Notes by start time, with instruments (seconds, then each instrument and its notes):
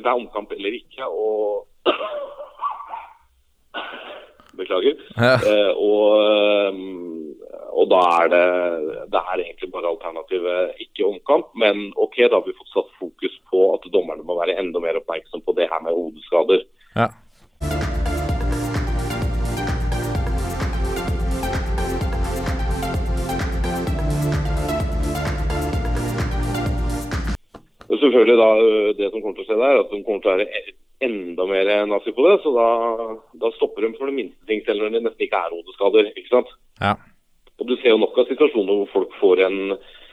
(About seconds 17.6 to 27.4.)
Already playing: string section D3 F3 D4 E5
17.71 analog synth bass D2, supersaw synth D4 E4 F4 A4 F5, synth pluck F5, shaker
17.82 kick, clap, closed hi-hat, shaker
17.94 closed hi-hat, shaker
18.05 analog synth bass D2, supersaw synth D4 E4 F4 A4 F5, synth pluck F5, cross-stick, open hi-hat
18.18 shaker
18.29 analog synth bass A#1, string section A#3 G4, supersaw synth D4 F4 G4 A#4 F5, synth pluck F5, kick, closed hi-hat, shaker
18.41 cross-stick, closed hi-hat, shaker
18.52 cross-stick, clap, open hi-hat
18.64 closed hi-hat, shaker
18.75 kick, clap, closed hi-hat, shaker
18.87 analog synth bass A#1, supersaw synth D4 F4 G4 A#4 G5, synth pluck G5, closed hi-hat, shaker
18.99 open hi-hat
19.10 analog synth bass A#1, supersaw synth D4 F4 G4 A#4 F5, synth pluck F5, shaker
19.22 kick, closed hi-hat, shaker
19.34 closed hi-hat, shaker
19.45 open hi-hat
19.57 analog synth bass A#1, supersaw synth D4 F4 G4 A#4 G5, synth pluck G5, closed hi-hat, shaker
19.68 kick, clap, closed hi-hat, shaker
19.80 closed hi-hat, shaker
19.92 analog synth bass A#1, supersaw synth D4 F4 G4 A#4 G5, synth pluck G5, cross-stick, open hi-hat
20.03 closed hi-hat, shaker
20.15 analog synth bass F1, string section F3 C4 A4, supersaw synth C4 F4 G4 A4 F5, synth pluck F5, kick, closed hi-hat, shaker
20.27 cross-stick, closed hi-hat, shaker
20.38 open hi-hat
20.50 closed hi-hat, shaker
20.61 kick, clap, closed hi-hat, shaker
20.73 analog synth bass F1, supersaw synth C4 F4 G4 A4 G5, synth pluck G5, closed hi-hat, shaker
20.85 open hi-hat
20.96 analog synth bass F1, supersaw synth C4 F4 G4 A4 F5, synth pluck F5, closed hi-hat, shaker
21.08 kick, closed hi-hat, shaker
21.20 closed hi-hat, shaker
21.31 open hi-hat
21.43 analog synth bass F1, supersaw synth C4 F4 G4 A4 G5, synth pluck G5, shaker
21.54 kick, clap, closed hi-hat, shaker
21.66 closed hi-hat, shaker
21.78 analog synth bass F1, supersaw synth C4 F4 G4 A4 G5, synth pluck G5, cross-stick, open hi-hat
21.89 closed hi-hat, shaker
22.01 analog synth bass F1, supersaw synth C4 F4 G4 A4 F5, synth pluck F5, kick, closed hi-hat, shaker
22.13 cross-stick, closed hi-hat, shaker
22.24 clap, open hi-hat
22.36 closed hi-hat, shaker
22.47 kick, clap, closed hi-hat, shaker
22.59 analog synth bass F1, supersaw synth C4 F4 G4 A4 G5, synth pluck G5, closed hi-hat, shaker
22.71 open hi-hat
22.82 analog synth bass F1, supersaw synth C4 F4 G4 A4 F5, synth pluck F5, closed hi-hat, shaker
22.94 kick, closed hi-hat, shaker
23.06 closed hi-hat, shaker
23.17 open hi-hat
23.29 analog synth bass F1, supersaw synth C4 F4 G4 A4 G5, synth pluck G5, closed hi-hat, shaker
23.40 kick, clap, closed hi-hat, shaker
23.52 closed hi-hat, shaker
23.64 analog synth bass F2, supersaw synth C4 F4 G4 A4 G5, synth pluck G5, cross-stick, open hi-hat
23.75 closed hi-hat, shaker
23.87 analog synth bass D2, string section D3 F3 A3 E5, supersaw synth D4 E4 F4 A4 E5, synth pluck E5, kick, closed hi-hat, shaker
23.99 cross-stick, closed hi-hat, shaker
24.10 open hi-hat
24.22 closed hi-hat, shaker
24.33 kick, clap, closed hi-hat, shaker
24.45 analog synth bass D2, supersaw synth D4 E4 F4 A4 F5, synth pluck F5, closed hi-hat, shaker
24.57 open hi-hat
24.68 analog synth bass D2, supersaw synth D4 E4 F4 A4 E5, synth pluck E5, closed hi-hat, shaker
24.80 kick, closed hi-hat, shaker
24.92 closed hi-hat, shaker
25.03 open hi-hat
25.15 analog synth bass D2, supersaw synth D4 E4 F4 A4 F5, synth pluck F5, closed hi-hat, shaker
25.26 kick, clap, closed hi-hat, shaker
25.38 closed hi-hat, shaker
25.50 analog synth bass D2, supersaw synth D4 E4 F4 A4 F5, synth pluck F5, cross-stick, open hi-hat
25.62 closed hi-hat, shaker
25.73 analog synth bass A#1, string section G3 A#3 D4, supersaw synth D4 F4 G4 A#4 F5, synth pluck F5, kick, closed hi-hat, shaker
25.85 cross-stick, closed hi-hat, shaker
25.96 cross-stick, clap, open hi-hat
26.08 closed hi-hat, shaker
26.19 kick, clap, closed hi-hat, shaker
26.31 analog synth bass A#1, supersaw synth D4 F4 G4 A#4 G5, synth pluck G5, closed hi-hat, shaker
26.43 open hi-hat
26.54 analog synth bass A#1, supersaw synth D4 F4 G4 A#4 F5, synth pluck F5, closed hi-hat, shaker
26.66 kick, closed hi-hat, shaker
26.78 closed hi-hat, shaker
26.90 open hi-hat
27.01 closed hi-hat, shaker
27.13 kick, snare, clap, closed hi-hat, shaker
27.24 snare, closed hi-hat, shaker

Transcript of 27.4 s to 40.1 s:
Selvfølgelig da, Det som kommer til å skje der, at de kommer til å være e- enda mer nazi på det. Så da, da stopper de for det minste ting, selv når det nesten ikke er hodeskader. ikke sant? Ja. Og Du ser jo nok av situasjoner hvor folk får en,